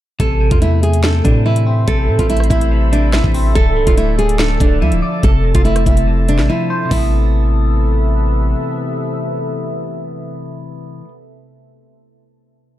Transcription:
0.20 808-style bass A1, clean electric guitar C3, ambient pad A4 C5 E5 B5, nylon-string guitar A4, kick, closed hi-hat
0.41 clean electric guitar C3
0.51 808-style bass E2, nylon-string guitar F4, kick, closed hi-hat
0.62 clean electric guitar A3, nylon-string guitar E4, closed hi-hat
0.83 nylon-string guitar G#4, closed hi-hat
0.93 closed hi-hat
1.04 clean electric guitar C3, nylon-string guitar A4, snare
1.24 808-style bass A2, clean electric guitar C3, nylon-string guitar D4, kick, closed hi-hat
1.46 clean electric guitar E3, nylon-string guitar E4
1.56 closed hi-hat
1.67 clean electric guitar C4
1.88 808-style bass A1, clean electric guitar C3, nylon-string guitar A4, kick, closed hi-hat
2.08 808-style bass A2, clean electric guitar C3
2.19 808-style bass A1, nylon-string guitar F4, kick, closed hi-hat
2.30 clean electric guitar A3, nylon-string guitar E4, closed hi-hat
2.37 cross-stick, closed hi-hat
2.44 closed hi-hat
2.50 808-style bass A1, nylon-string guitar E4, kick, closed hi-hat
2.61 closed hi-hat
2.72 clean electric guitar C3
2.92 clean electric guitar C3, nylon-string guitar D4, closed hi-hat
3.13 clean electric guitar E3, nylon-string guitar E4, snare
3.24 808-style bass A1, kick
3.34 clean electric guitar C4, open hi-hat
3.55 808-style bass D1, clean electric guitar D3, nylon-string guitar A4, ambient pad D5 A5 D6, kick, closed hi-hat
3.76 808-style bass C1, clean electric guitar D3
3.87 808-style bass D1, nylon-string guitar F4, kick, closed hi-hat
3.97 clean electric guitar A3, nylon-string guitar E4, closed hi-hat
4.18 nylon-string guitar G#4, closed hi-hat
4.29 closed hi-hat
4.39 clean electric guitar D3, nylon-string guitar A4, snare
4.60 808-style bass D1, clean electric guitar D3, nylon-string guitar D4, kick, closed hi-hat
4.81 808-style bass D2, clean electric guitar F3, nylon-string guitar E4
4.92 808-style bass D1, closed hi-hat
5.02 clean electric guitar D5
5.23 808-style bass F1, clean electric guitar C3, nylon-string guitar A4, ambient pad C5 C6, kick, closed hi-hat
5.44 clean electric guitar C3
5.55 808-style bass F1, nylon-string guitar F4, kick, closed hi-hat
5.65 clean electric guitar A3, nylon-string guitar E4, closed hi-hat
5.76 cross-stick, closed hi-hat
5.86 808-style bass F1, nylon-string guitar E4, kick, closed hi-hat
5.97 closed hi-hat
6.07 clean electric guitar C3
6.28 clean electric guitar C3, nylon-string guitar D4, closed hi-hat
6.39 808-style bass A1, snare
6.49 clean electric guitar F3, nylon-string guitar E4
6.70 clean electric guitar C5
6.85 clean electric guitar C3
6.89 808-style bass A1, ambient pad C3 A4 B4 E5, clean electric guitar E3 A3, nylon-string guitar E4, kick, open hi-hat
6.97 clean electric guitar B3

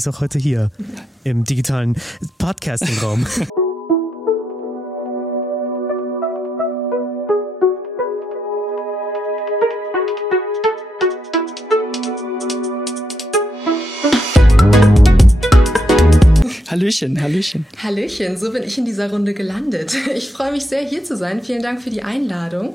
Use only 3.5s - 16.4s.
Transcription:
Already playing: ambient pad B3 F#4 G#4 B5
3.57 synth pluck F#4, ambient pad D5, closed hi-hat, cabasa
3.66 cabasa
3.80 cabasa
3.89 synth pluck E4, closed hi-hat
4.03 cabasa
4.13 closed hi-hat, cabasa
4.27 synth pluck A4, cabasa
4.50 closed hi-hat, cabasa
4.59 closed hi-hat, cabasa
4.73 cabasa
4.96 cabasa
5.06 closed hi-hat, cabasa
5.20 cabasa
5.43 closed hi-hat, cabasa
5.52 cabasa
5.66 closed hi-hat, cabasa
5.75 closed hi-hat
5.89 synth pluck D5, closed hi-hat, cabasa
5.98 closed hi-hat, cabasa
6.12 cabasa
6.22 synth pluck E5
6.36 closed hi-hat, cabasa
6.45 closed hi-hat, cabasa
6.59 synth pluck E5, cabasa
6.82 cabasa
6.92 ambient pad G#4, synth pluck B4, closed hi-hat, cabasa
7.06 cabasa
7.29 synth pluck G#4, ambient pad D#5, closed hi-hat, cabasa
7.38 cabasa
7.52 cabasa
7.61 synth pluck F#4, closed hi-hat
7.68 ambient pad B5
7.75 cabasa
7.85 closed hi-hat, cabasa
7.99 synth pluck B4, cabasa
8.22 closed hi-hat, cabasa
8.31 closed hi-hat, cabasa
8.45 cabasa
8.68 cabasa
8.78 closed hi-hat, cabasa
8.92 cabasa
9.15 closed hi-hat, cabasa
9.24 cabasa
9.38 closed hi-hat, cabasa
9.47 closed hi-hat
9.61 synth pluck A#4, closed hi-hat, cabasa
9.71 closed hi-hat, cabasa
9.85 cabasa
9.94 synth pluck F#4
10.08 closed hi-hat, cabasa
10.17 closed hi-hat, cabasa
10.31 synth pluck F#4, cabasa
10.40 ambient pad B3
10.54 ambient pad F#4, cabasa
10.64 synth pluck A4, closed hi-hat, cabasa
10.78 cabasa
11.01 synth pluck F#4, closed hi-hat, cabasa
11.07 ambient pad D5, cabasa
11.24 cabasa
11.33 synth pluck E4, closed hi-hat
11.48 cabasa
11.57 closed hi-hat, cabasa
11.71 synth pluck A4, cabasa
11.94 closed hi-hat, cabasa
12.03 closed hi-hat, cabasa
12.17 cabasa
12.40 cabasa
12.50 closed hi-hat, cabasa
12.64 cabasa
12.87 closed hi-hat, cabasa
12.96 cabasa
13.10 closed hi-hat, cabasa
13.20 closed hi-hat
13.33 synth pluck G#4, closed hi-hat, cabasa
13.43 reverse cymbal
13.66 synth pluck E4
14.03 synth pluck D4
14.12 snare
14.36 detuned saw bass G#1, synth stab B3 D#4 F#4 G#4 B4, ambient pad G#4, synth pluck B4, kick, impact, cabasa
14.50 ambient pad D#5, closed hi-hat, cabasa
14.59 detuned saw bass G#2, finger snap, open hi-hat, high woodblock
14.73 synth stab B3 D#4 F#4 G#4 B4, synth pluck G#4, closed hi-hat, cabasa
14.82 cross-stick, cabasa
14.96 kick, closed hi-hat, cabasa
15.05 detuned saw bass D#1, synth pluck F#4, ambient pad B5, open hi-hat
15.20 detuned saw bass G#2, kick, closed hi-hat, cabasa
15.29 cabasa
15.43 synth pluck B4, closed hi-hat, cabasa
15.52 synth stab B3 D#4 F#4 G#4 B4, kick, open hi-hat, high woodblock
15.66 closed hi-hat, cabasa
15.75 cross-stick, cabasa
15.89 synth stab B3 D#4 F#4 G#4 B4, closed hi-hat, cabasa
15.99 detuned saw bass D#2, finger snap, open hi-hat
16.13 closed hi-hat, cabasa
16.22 detuned saw bass G#1, kick, cabasa
16.36 closed hi-hat, cabasa

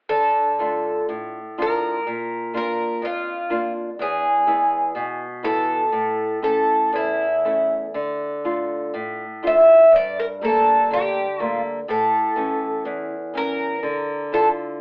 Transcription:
0.09 nylon-string guitar D3, twelve-string acoustic guitar A4
0.59 nylon-string guitar A3 D4 F4
1.09 nylon-string guitar A2
1.58 nylon-string guitar F3 D4 F4, twelve-string acoustic guitar A#4
2.07 nylon-string guitar A#2
2.54 nylon-string guitar A#3 D4 F4, twelve-string acoustic guitar A#4
3.02 nylon-string guitar F2, twelve-string acoustic guitar F4
3.50 nylon-string guitar A#3 D4 F4
3.99 nylon-string guitar E2, twelve-string acoustic guitar G#4
4.47 nylon-string guitar G#3 B3 E4
4.95 nylon-string guitar B2
5.43 nylon-string guitar E3 B3 E4, twelve-string acoustic guitar A4
5.92 nylon-string guitar A2
6.42 nylon-string guitar A3 C#4 E4, twelve-string acoustic guitar A4
6.93 nylon-string guitar E2, twelve-string acoustic guitar E4
7.45 nylon-string guitar A3 C#4 E4
7.94 nylon-string guitar D3
8.45 nylon-string guitar A3 D4 F4
8.94 nylon-string guitar A2
9.43 nylon-string guitar A3 D4 F4
9.47 twelve-string acoustic guitar E5
9.92 nylon-string guitar G2
9.96 twelve-string acoustic guitar D5
10.20 twelve-string acoustic guitar A#4
10.41 nylon-string guitar G3 A3 A#3, twelve-string acoustic guitar A4
10.91 nylon-string guitar D3, twelve-string acoustic guitar G4
11.39 nylon-string guitar G3 A3 A#3
11.43 twelve-string acoustic guitar F4
11.88 nylon-string guitar A2, twelve-string acoustic guitar A4
12.36 nylon-string guitar E3 A3 C#4
12.85 nylon-string guitar E2
13.34 nylon-string guitar E3 C#4, twelve-string acoustic guitar A#4
13.83 nylon-string guitar D3
14.32 nylon-string guitar D4 E4 F4, twelve-string acoustic guitar A4

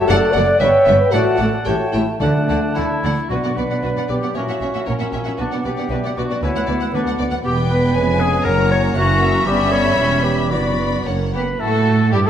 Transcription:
Already playing: bassoon A3, flute A5
0.07 double bass section F#1, cello section F#2, viola section A3, french horn section A4, clarinet D5, violin section D5 F#5, cor anglais F#5
0.33 double bass section F#1, cello section F#2, viola section A3, french horn section D5, violin section F#5
0.37 violin section D5
0.58 double bass section G1, cello section G2, viola section B3, bassoon B3, violin section B4 E5, french horn section C#5, clarinet E5, flute G5, cor anglais G5
0.86 double bass section G1, cello section G2, viola section B3, violin section B4 E5
1.00 french horn section B4
1.11 double bass section A1, cello section A2, bassoon A3, viola section A3, french horn section F#4, violin section D5 F#5, clarinet D5, cor anglais F#5, flute A5
1.37 double bass section A1, cello section A2, viola section A3, french horn section A4, violin section D5 F#5
1.65 double bass section A1, cello section A2, viola section A3, bassoon A3, french horn section G4, clarinet C#5, violin section C#5 G5, cor anglais G5, flute A5
1.78 french horn section F#4
1.92 double bass section A1, cello section A2, viola section A3, french horn section E4, violin section C#5 G5
2.19 double bass section D2, timpani D3, cello section D3, viola section A3, bassoon A3, french horn section D4, clarinet D5, violin section D5 F#5, cor anglais F#5, flute A5
2.48 double bass section D2, cello section D3, viola section A3, violin section D5 F#5
2.74 double bass section D2, cello section D3, viola section A3, clarinet E4, cor anglais E4, violin section D5 F#5
3.04 double bass section D2, cello section D3, viola section A3, violin section D5 F#5
3.29 double bass section B1, timpani B2, cello section B2, french horn section F#3 D4, viola section B3, bassoon D4, clarinet F#4, cor anglais F#4, violin section F#4 B4, flute F#5
3.43 cello section B2, viola section B3, violin section D5 F#5
3.57 double bass section B1, cello section B2, viola section B3, clarinet B4, cor anglais B4, violin section B4 D5
3.70 cello section B2, viola section B3, violin section D5 F#5
3.83 double bass section B1, cello section B2, bassoon B3, viola section B3, violin section F#4 B4, flute D5
3.96 cello section B2, viola section B3, violin section D5 F#5
4.09 double bass section B1, cello section B2, viola section B3, clarinet G4, cor anglais G4, violin section B4 D5
4.22 cello section B2, viola section B3, violin section D5 F#5
4.35 double bass section A#1, cello section A#2, bassoon C#4, viola section C#4, french horn section E4, cor anglais F#4, clarinet F#4, violin section A#4 C#5, flute E5
4.48 cello section A#2, viola section C#4, violin section E5 F#5
4.61 double bass section A#1, cello section A#2, bassoon C#4, viola section C#4, violin section C#5 E5
4.74 cello section A#2, viola section C#4, violin section E5 F#5
4.86 double bass section A#1, cello section A#2, bassoon A#3, cor anglais C#4, clarinet C#4, viola section C#4, violin section A#4 C#5, flute F#5
4.99 cello section A#2, viola section C#4, violin section E5 F#5
5.12 double bass section A#1, cello section A#2, viola section C#4, violin section C#5 E5, flute G5
5.25 cello section A#2, viola section C#4, violin section E5 F#5
5.37 double bass section B1, cello section B2, french horn section F#3 D4, bassoon B3, viola section B3, clarinet D4, cor anglais D4, violin section F#4 B4, flute F#5
5.52 cello section B2, viola section B3, violin section D5 F#5
5.65 double bass section B1, cello section B2, viola section B3, cor anglais G4, clarinet G4, violin section B4 D5
5.77 cello section B2, viola section B3, violin section D5 F#5
5.90 double bass section B1, cello section B2, viola section B3, bassoon D4, violin section F#4 B4, flute E5
6.03 cello section B2, viola section B3, violin section D5 F#5
6.15 double bass section B1, cello section B2, viola section B3, cor anglais F#4, clarinet F#4, violin section B4 D5, flute D5
6.29 cello section B2, viola section B3, violin section D5 F#5
6.41 double bass section D2, cello section D2, viola section B3, french horn section B3, bassoon C#4, cor anglais E4, clarinet E4, violin section B4, flute F#5
6.55 cello section D2, viola section B3, violin section F#5
6.67 double bass section D2, cello section D2, viola section B3, bassoon B3, violin section D5
6.80 cello section D2, viola section B3, violin section F#5
6.91 double bass section D2, cello section D2, viola section B3, bassoon B3, clarinet D4, violin section B4, flute F#5
6.95 cor anglais D4, violin section B4
7.03 cello section D2, viola section B3, violin section F#5
7.07 violin section F#5
7.18 double bass section D2, cello section D2, viola section B3, violin section D5
7.31 cello section D2, viola section B3, violin section F#5
7.43 double bass section E1, cello section E2, french horn section G3, viola section B3, bassoon B3, cor anglais G4, clarinet G4, violin section B4 G5, flute G5
7.70 cor anglais B4, clarinet B4
7.95 double bass section F1, cello section F2, french horn section G#3 C#4, bassoon C#4, violin section G#5, flute G#5
8.20 clarinet G#4, cor anglais G#4
8.45 double bass section F#1, timpani F#2, cello section F#2, french horn section F#3, viola section A#3, bassoon C#4, clarinet A#4, cor anglais A#4, violin section C#5 A#5, flute F#5
8.71 clarinet C#5, cor anglais C#5
8.95 double bass section F#1, cello section F#2, french horn section E3 A#3, bassoon A#3, viola section C#4, clarinet F#4, cor anglais F#4, flute E5, violin section F#5 A#5
9.22 violin section E5
9.46 double bass section G1, cello section G2, french horn section G3 B3, bassoon B3, cor anglais G4, clarinet G4, flute D5, violin section B5
9.72 bassoon A3, clarinet C#5, cor anglais C#5
9.97 double bass section E1, cello section E2, bassoon G3, french horn section G3 C#4, viola section C#4, flute C#5
10.23 viola section B3, cor anglais G4, clarinet G4
10.50 double bass section F#1, cello section F#2, viola section B3, french horn section B3 D4, bassoon B3, clarinet F#4, cor anglais F#4, violin section D5 B5, flute D5
11.05 double bass section F#1, cello section F#2, viola section A#3, french horn section A#3 C#4, bassoon A#3, flute C#5, violin section C#5 F#5
11.33 cello section B3, violin section G4, clarinet B4, flute B5
11.59 double bass section A2, bassoon A3, french horn section A3, viola section A3, cello section A3, violin section F#4 A4, clarinet A4, cor anglais A4, flute A5
12.11 double bass section G2, french horn section G3, viola section G3, bassoon G3, cello section G3, violin section E4 G4, cor anglais G4, clarinet G4, flute G5
12.25 double bass section A2, french horn section A3, violin section F#4 A4, cor anglais A4, flute A5

